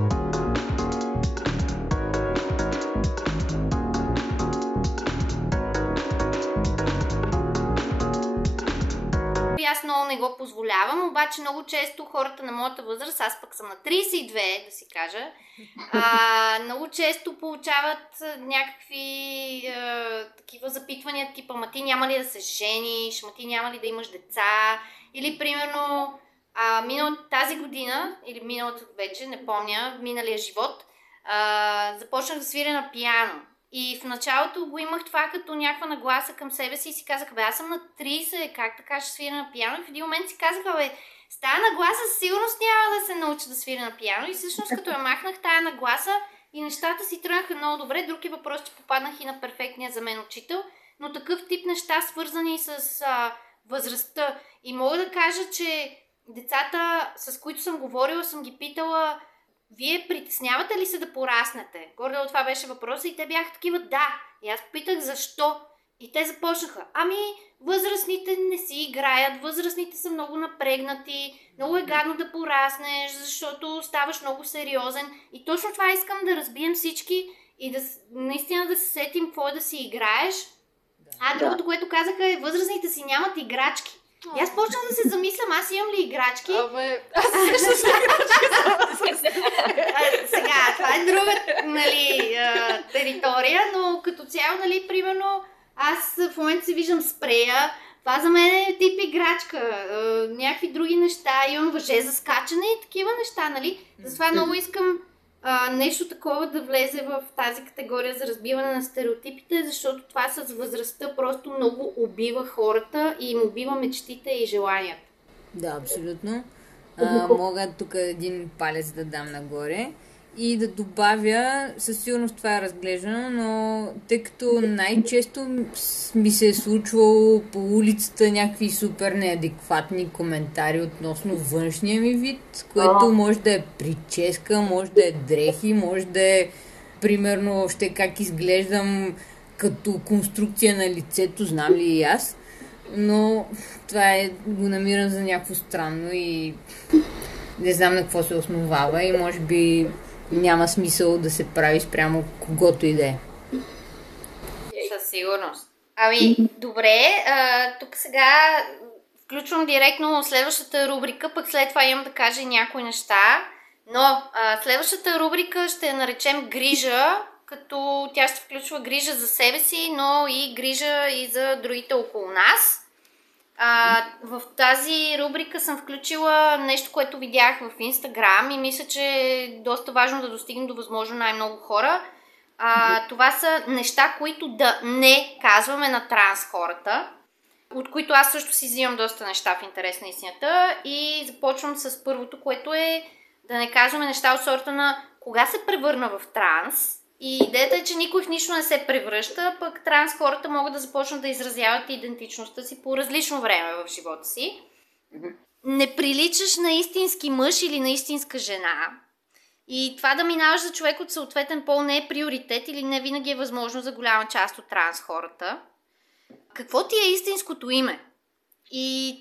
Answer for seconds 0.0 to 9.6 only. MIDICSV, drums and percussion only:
0, 0, Header, 1, 2, 480
1, 0, Start_track
1, 0, Key_signature, -6, "minor"
1, 0, Tempo, 451128
1, 113, Time_signature, 4, 2, 24, 8
1, 10185, End_track
2, 0, Start_track
2, 0, Title_t, "Drums"
2, 112, Note_on_c, 9, 36, 113
2, 113, Note_on_c, 9, 42, 60
2, 219, Note_off_c, 9, 36, 0
2, 219, Note_off_c, 9, 42, 0
2, 353, Note_on_c, 9, 37, 52
2, 353, Note_on_c, 9, 46, 103
2, 459, Note_off_c, 9, 37, 0
2, 459, Note_off_c, 9, 46, 0
2, 592, Note_on_c, 9, 38, 115
2, 699, Note_off_c, 9, 38, 0
2, 737, Note_on_c, 9, 36, 60
2, 833, Note_on_c, 9, 46, 84
2, 843, Note_off_c, 9, 36, 0
2, 940, Note_off_c, 9, 46, 0
2, 977, Note_on_c, 9, 42, 65
2, 1073, Note_off_c, 9, 42, 0
2, 1073, Note_on_c, 9, 42, 63
2, 1180, Note_off_c, 9, 42, 0
2, 1313, Note_on_c, 9, 36, 103
2, 1313, Note_on_c, 9, 46, 99
2, 1419, Note_off_c, 9, 36, 0
2, 1419, Note_off_c, 9, 46, 0
2, 1458, Note_on_c, 9, 37, 57
2, 1458, Note_on_c, 9, 42, 59
2, 1553, Note_on_c, 9, 38, 118
2, 1564, Note_off_c, 9, 37, 0
2, 1564, Note_off_c, 9, 42, 0
2, 1659, Note_off_c, 9, 38, 0
2, 1697, Note_on_c, 9, 36, 97
2, 1698, Note_on_c, 9, 42, 51
2, 1793, Note_on_c, 9, 37, 28
2, 1793, Note_on_c, 9, 46, 81
2, 1803, Note_off_c, 9, 36, 0
2, 1804, Note_off_c, 9, 42, 0
2, 1900, Note_off_c, 9, 37, 0
2, 1900, Note_off_c, 9, 46, 0
2, 2032, Note_on_c, 9, 36, 113
2, 2033, Note_on_c, 9, 42, 66
2, 2139, Note_off_c, 9, 36, 0
2, 2139, Note_off_c, 9, 42, 0
2, 2274, Note_on_c, 9, 37, 52
2, 2274, Note_on_c, 9, 46, 105
2, 2380, Note_off_c, 9, 37, 0
2, 2380, Note_off_c, 9, 46, 0
2, 2513, Note_on_c, 9, 38, 109
2, 2619, Note_off_c, 9, 38, 0
2, 2657, Note_on_c, 9, 36, 59
2, 2753, Note_on_c, 9, 46, 85
2, 2763, Note_off_c, 9, 36, 0
2, 2859, Note_off_c, 9, 46, 0
2, 2899, Note_on_c, 9, 38, 58
2, 2899, Note_on_c, 9, 42, 69
2, 2993, Note_off_c, 9, 42, 0
2, 2993, Note_on_c, 9, 42, 65
2, 3005, Note_off_c, 9, 38, 0
2, 3100, Note_off_c, 9, 42, 0
2, 3233, Note_on_c, 9, 36, 103
2, 3233, Note_on_c, 9, 46, 99
2, 3339, Note_off_c, 9, 36, 0
2, 3340, Note_off_c, 9, 46, 0
2, 3378, Note_on_c, 9, 37, 58
2, 3378, Note_on_c, 9, 42, 65
2, 3474, Note_on_c, 9, 38, 115
2, 3484, Note_off_c, 9, 37, 0
2, 3484, Note_off_c, 9, 42, 0
2, 3580, Note_off_c, 9, 38, 0
2, 3617, Note_on_c, 9, 36, 93
2, 3617, Note_on_c, 9, 42, 51
2, 3713, Note_on_c, 9, 37, 27
2, 3713, Note_on_c, 9, 46, 86
2, 3723, Note_off_c, 9, 36, 0
2, 3724, Note_off_c, 9, 42, 0
2, 3820, Note_off_c, 9, 37, 0
2, 3820, Note_off_c, 9, 46, 0
2, 3953, Note_on_c, 9, 36, 107
2, 3953, Note_on_c, 9, 42, 67
2, 4059, Note_off_c, 9, 36, 0
2, 4060, Note_off_c, 9, 42, 0
2, 4193, Note_on_c, 9, 37, 51
2, 4193, Note_on_c, 9, 46, 108
2, 4299, Note_off_c, 9, 37, 0
2, 4299, Note_off_c, 9, 46, 0
2, 4432, Note_on_c, 9, 38, 104
2, 4539, Note_off_c, 9, 38, 0
2, 4577, Note_on_c, 9, 36, 55
2, 4672, Note_on_c, 9, 46, 91
2, 4683, Note_off_c, 9, 36, 0
2, 4779, Note_off_c, 9, 46, 0
2, 4817, Note_on_c, 9, 42, 67
2, 4912, Note_off_c, 9, 42, 0
2, 4912, Note_on_c, 9, 42, 67
2, 5018, Note_off_c, 9, 42, 0
2, 5153, Note_on_c, 9, 36, 98
2, 5153, Note_on_c, 9, 46, 105
2, 5259, Note_off_c, 9, 36, 0
2, 5259, Note_off_c, 9, 46, 0
2, 5297, Note_on_c, 9, 37, 60
2, 5297, Note_on_c, 9, 42, 62
2, 5393, Note_on_c, 9, 38, 113
2, 5403, Note_off_c, 9, 37, 0
2, 5403, Note_off_c, 9, 42, 0
2, 5500, Note_off_c, 9, 38, 0
2, 5537, Note_on_c, 9, 36, 96
2, 5537, Note_on_c, 9, 42, 50
2, 5633, Note_on_c, 9, 37, 29
2, 5633, Note_on_c, 9, 46, 85
2, 5643, Note_off_c, 9, 36, 0
2, 5644, Note_off_c, 9, 42, 0
2, 5739, Note_off_c, 9, 37, 0
2, 5739, Note_off_c, 9, 46, 0
2, 5872, Note_on_c, 9, 36, 104
2, 5873, Note_on_c, 9, 42, 63
2, 5979, Note_off_c, 9, 36, 0
2, 5979, Note_off_c, 9, 42, 0
2, 6112, Note_on_c, 9, 37, 56
2, 6112, Note_on_c, 9, 46, 108
2, 6219, Note_off_c, 9, 37, 0
2, 6219, Note_off_c, 9, 46, 0
2, 6352, Note_on_c, 9, 38, 106
2, 6459, Note_off_c, 9, 38, 0
2, 6496, Note_on_c, 9, 42, 35
2, 6497, Note_on_c, 9, 36, 58
2, 6592, Note_on_c, 9, 46, 91
2, 6602, Note_off_c, 9, 42, 0
2, 6603, Note_off_c, 9, 36, 0
2, 6698, Note_off_c, 9, 46, 0
2, 6736, Note_on_c, 9, 38, 59
2, 6736, Note_on_c, 9, 42, 67
2, 6832, Note_off_c, 9, 42, 0
2, 6832, Note_on_c, 9, 42, 65
2, 6843, Note_off_c, 9, 38, 0
2, 6938, Note_off_c, 9, 42, 0
2, 7072, Note_on_c, 9, 36, 102
2, 7072, Note_on_c, 9, 46, 113
2, 7178, Note_off_c, 9, 46, 0
2, 7179, Note_off_c, 9, 36, 0
2, 7217, Note_on_c, 9, 37, 62
2, 7217, Note_on_c, 9, 42, 65
2, 7313, Note_off_c, 9, 37, 0
2, 7313, Note_on_c, 9, 37, 61
2, 7313, Note_on_c, 9, 38, 114
2, 7323, Note_off_c, 9, 42, 0
2, 7420, Note_off_c, 9, 37, 0
2, 7420, Note_off_c, 9, 38, 0
2, 7457, Note_on_c, 9, 36, 97
2, 7458, Note_on_c, 9, 37, 60
2, 7458, Note_on_c, 9, 42, 50
2, 7553, Note_on_c, 9, 46, 89
2, 7563, Note_off_c, 9, 36, 0
2, 7564, Note_off_c, 9, 37, 0
2, 7564, Note_off_c, 9, 42, 0
2, 7659, Note_off_c, 9, 46, 0
2, 7697, Note_on_c, 9, 37, 78
2, 7792, Note_on_c, 9, 36, 109
2, 7793, Note_on_c, 9, 42, 64
2, 7803, Note_off_c, 9, 37, 0
2, 7898, Note_off_c, 9, 36, 0
2, 7899, Note_off_c, 9, 42, 0
2, 8033, Note_on_c, 9, 37, 59
2, 8033, Note_on_c, 9, 46, 109
2, 8139, Note_off_c, 9, 37, 0
2, 8139, Note_off_c, 9, 46, 0
2, 8272, Note_on_c, 9, 38, 112
2, 8378, Note_off_c, 9, 38, 0
2, 8416, Note_on_c, 9, 36, 58
2, 8512, Note_on_c, 9, 46, 91
2, 8523, Note_off_c, 9, 36, 0
2, 8618, Note_off_c, 9, 46, 0
2, 8656, Note_on_c, 9, 42, 64
2, 8751, Note_off_c, 9, 42, 0
2, 8751, Note_on_c, 9, 42, 62
2, 8858, Note_off_c, 9, 42, 0
2, 8992, Note_on_c, 9, 36, 104
2, 8992, Note_on_c, 9, 46, 108
2, 9098, Note_off_c, 9, 36, 0
2, 9098, Note_off_c, 9, 46, 0
2, 9136, Note_on_c, 9, 37, 66
2, 9136, Note_on_c, 9, 42, 61
2, 9231, Note_on_c, 9, 38, 117
2, 9242, Note_off_c, 9, 37, 0
2, 9242, Note_off_c, 9, 42, 0
2, 9338, Note_off_c, 9, 38, 0
2, 9376, Note_on_c, 9, 36, 99
2, 9376, Note_on_c, 9, 42, 52
2, 9472, Note_on_c, 9, 37, 30
2, 9472, Note_on_c, 9, 46, 90
2, 9482, Note_off_c, 9, 42, 0
2, 9483, Note_off_c, 9, 36, 0
2, 9578, Note_off_c, 9, 37, 0
2, 9578, Note_off_c, 9, 46, 0
2, 9712, Note_on_c, 9, 36, 119
2, 9712, Note_on_c, 9, 42, 58
2, 9818, Note_off_c, 9, 36, 0
2, 9818, Note_off_c, 9, 42, 0
2, 9952, Note_on_c, 9, 37, 58
2, 9952, Note_on_c, 9, 46, 107
2, 10059, Note_off_c, 9, 37, 0
2, 10059, Note_off_c, 9, 46, 0
2, 10185, End_track
0, 0, End_of_file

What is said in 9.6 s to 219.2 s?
и аз много не го позволявам, обаче много често хората на моята възраст, аз пък съм на 32, да си кажа, а, много често получават някакви а, такива запитвания, типа, ма ти няма ли да се жениш, ма ти няма ли да имаш деца, или примерно а, минал, тази година, или миналата вече, не помня, миналия живот, а, започнах да свиря на пиано. И в началото го имах това като някаква нагласа към себе си и си казах, бе, аз съм на 30, как така ще свиря на пиано? И в един момент си казах, бе, с тази нагласа със сигурност няма да се науча да свиря на пиано. И всъщност като я махнах тая нагласа и нещата си тръгнаха много добре. Друг е въпрос, че попаднах и на перфектния за мен учител. Но такъв тип неща, свързани с а, възрастта. И мога да кажа, че децата, с които съм говорила, съм ги питала, вие притеснявате ли се да пораснете? Горе това беше въпросът и те бяха такива да. И аз попитах защо. И те започнаха. Ами, възрастните не си играят, възрастните са много напрегнати, много е гадно да пораснеш, защото ставаш много сериозен. И точно това искам да разбием всички и да наистина да се сетим какво е да си играеш. А другото, което казаха е, възрастните си нямат играчки. И аз почнах да се замислям, аз имам ли играчки? Абе, аз също съм А, сега, това е друга нали, а, територия, но като цяло, нали, примерно, аз в момента се виждам спрея, това за мен е тип играчка, а, някакви други неща, имам въже за скачане и такива неща, нали? Затова много искам а, нещо такова да влезе в тази категория за разбиване на стереотипите, защото това с възрастта просто много убива хората и им убива мечтите и желанията. Да, абсолютно. А, мога тук един палец да дам нагоре и да добавя, със сигурност това е разглеждано, но тъй като най-често ми се е случвало по улицата някакви супер неадекватни коментари относно външния ми вид, което може да е прическа, може да е дрехи, може да е примерно още как изглеждам като конструкция на лицето, знам ли и аз. Но това е, го намирам за някакво странно и не знам на какво се основава и може би няма смисъл да се прави спрямо когото и да е. Със сигурност. Ами, добре, а, тук сега включвам директно следващата рубрика, пък след това имам да кажа някои неща. Но а, следващата рубрика ще я наречем грижа, като тя ще включва грижа за себе си, но и грижа и за другите около нас. А, в тази рубрика съм включила нещо, което видях в Инстаграм и мисля, че е доста важно да достигнем до възможно най-много хора. А, това са неща, които да не казваме на транс хората, от които аз също си взимам доста неща в интерес на истината. И започвам с първото, което е да не казваме неща от сорта на кога се превърна в транс. И идеята е, че никой в нищо не се превръща, пък транс хората могат да започнат да изразяват идентичността си по различно време в живота си. Не приличаш на истински мъж или на истинска жена. И това да минаваш за човек от съответен пол не е приоритет или не винаги е възможно за голяма част от транс хората. Какво ти е истинското име? И